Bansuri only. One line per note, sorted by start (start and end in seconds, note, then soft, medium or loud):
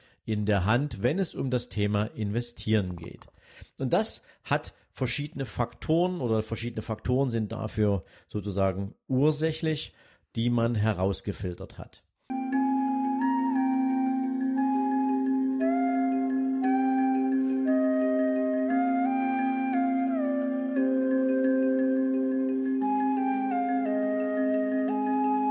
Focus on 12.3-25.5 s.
12.30 12.49 G5 medium
12.53 13.21 G#5 medium
13.19 13.57 A#5 medium
13.56 14.24 G5 medium
14.56 15.22 G#5 medium
15.60 15.72 E5 medium
15.72 16.26 F5 medium
16.62 17.28 G5 loud
17.66 18.70 D#5 medium
18.69 19.07 F5 medium
19.06 19.75 G5 loud
19.74 20.08 F5 medium
20.08 20.69 D5 medium
20.69 20.78 D5 medium
20.77 22.48 C5 medium
22.82 23.19 G#5 medium
23.17 23.53 G5 medium
23.51 23.87 F5 medium
23.85 24.90 D#5 medium
24.89 25.51 G#5 loud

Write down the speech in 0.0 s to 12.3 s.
in der Hand, wenn es um das Thema Investieren geht. Und das hat verschiedene Faktoren oder verschiedene Faktoren sind dafür sozusagen ursächlich, die man herausgefiltert hat.